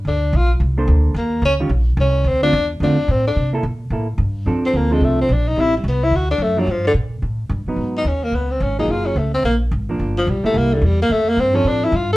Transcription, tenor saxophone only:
X:1
M:4/4
L:1/8
Q:"Swing" 1/4=217
K:F
V:1 name="Tenor saxophone"
D2 F z4 z | B,2 _D z3 D2 | C D2 z D2 C D- | D z6 z |
z C B, _A, =A, C D _E | E G, =B, E ^F D A, ^F, | F, D, z6 | z _E _D B, =B, C D E |
F _D A, C B, z3 | z F, G, A, B, D, G, B, | A, B, C _D =D E F A |]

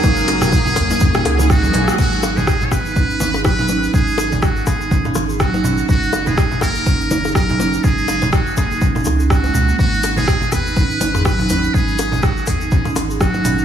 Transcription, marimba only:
X:1
M:4/4
L:1/16
Q:"Swing 16ths" 1/4=123
K:G#m
V:1 name="Marimba"
G, D z4 A, D C D D D G, F, G, A, | G, D z4 B, D C D z G F, D C D | G, D z4 B, D C D z G F, D C D | G, D z4 A, D C D z G F, D C D |
G, D z4 A, D C D D C C G, G, A, | G, D z4 B, D C D z G F, D C D | G, D z4 B, D C D z G F, D C D |]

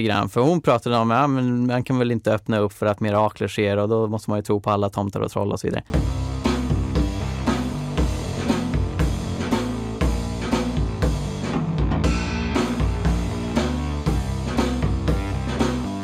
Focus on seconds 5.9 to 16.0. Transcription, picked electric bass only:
X:1
M:4/4
L:1/8
Q:1/4=118
K:Cdor
V:1 name="Picked electric bass" clef=bass
C,,2 C,, C,, G,, C,, C,, G,,, | F,,, F,,, F,,, F,,, F,,, F,,, A,,,2 | B,,,2 B,,, A,,, G,,, G,,, G,,, A,,, | B,,, B,,, B,,, B,,, B,,, B,,, D,,2 |
C,,2 C,, C,, G,, C,, C,, G,, |]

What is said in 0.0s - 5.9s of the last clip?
grann för hon pratade om att ja, man kan väl inte öppna upp för att mirakler sker och då måste man ju tro på alla tomtar och troll och så vidare.